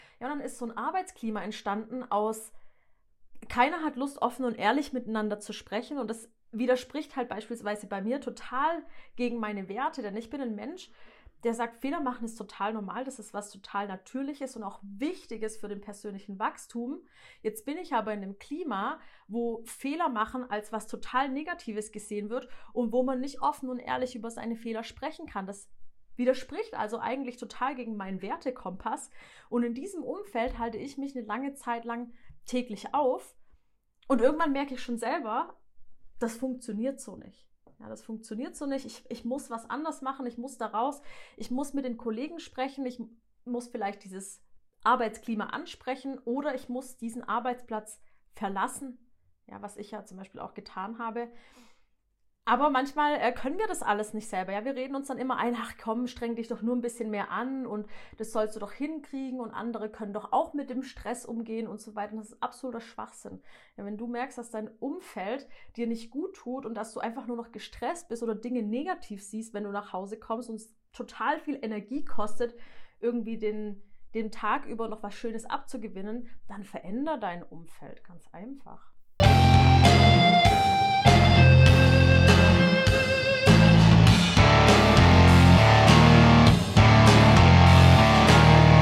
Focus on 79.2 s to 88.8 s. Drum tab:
CC |----------------|----------------|x---------------|----------------|
HH |o---o---o---o---|o---o---o---o---|----o---o---o---|o---o---o---o---|
SD |----o-------o---|----o-------o-o-|----o-------o---|----o------oo---|
FT |----------------|---------------o|----------------|----------------|
BD |o-o-----o-------|o-------o-------|o-o---o---------|o-o---o---------|